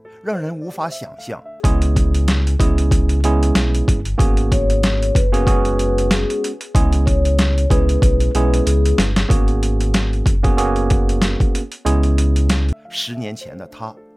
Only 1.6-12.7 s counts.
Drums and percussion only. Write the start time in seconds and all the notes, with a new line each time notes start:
1.64 kick, closed hi-hat
1.82 closed hi-hat
1.96 kick, closed hi-hat
2.14 closed hi-hat
2.28 snare, closed hi-hat
2.47 closed hi-hat
2.60 kick, closed hi-hat
2.78 closed hi-hat
2.91 kick, closed hi-hat
3.09 closed hi-hat
3.24 closed hi-hat
3.43 closed hi-hat
3.55 snare, closed hi-hat
3.75 closed hi-hat
3.88 kick, closed hi-hat
4.05 closed hi-hat
4.19 kick, closed hi-hat
4.37 closed hi-hat
4.52 kick, closed hi-hat
4.70 closed hi-hat
4.83 snare, closed hi-hat
5.02 closed hi-hat
5.15 kick, closed hi-hat
5.34 closed hi-hat
5.47 kick, closed hi-hat
5.65 closed hi-hat
5.79 closed hi-hat
5.98 closed hi-hat
6.11 snare, closed hi-hat
6.30 closed hi-hat
6.44 closed hi-hat
6.61 closed hi-hat
6.75 kick, closed hi-hat
6.93 closed hi-hat
7.07 kick, closed hi-hat
7.25 closed hi-hat
7.39 snare, closed hi-hat
7.58 closed hi-hat
7.70 kick, closed hi-hat
7.89 closed hi-hat
8.02 kick, closed hi-hat
8.20 closed hi-hat
8.35 closed hi-hat
8.54 closed hi-hat
8.67 closed hi-hat
8.85 closed hi-hat
8.98 snare, closed hi-hat
9.16 snare, closed hi-hat
9.30 kick, closed hi-hat
9.48 closed hi-hat
9.63 closed hi-hat
9.81 closed hi-hat
9.94 snare, closed hi-hat
10.13 closed hi-hat
10.26 kick, closed hi-hat
10.44 kick, closed hi-hat
10.58 closed hi-hat
10.76 closed hi-hat
10.90 kick, closed hi-hat
11.09 closed hi-hat
11.22 snare, closed hi-hat
11.40 kick, closed hi-hat
11.55 closed hi-hat
11.72 closed hi-hat
11.86 closed hi-hat
12.03 closed hi-hat
12.18 closed hi-hat
12.36 closed hi-hat
12.49 snare, closed hi-hat
12.69 closed hi-hat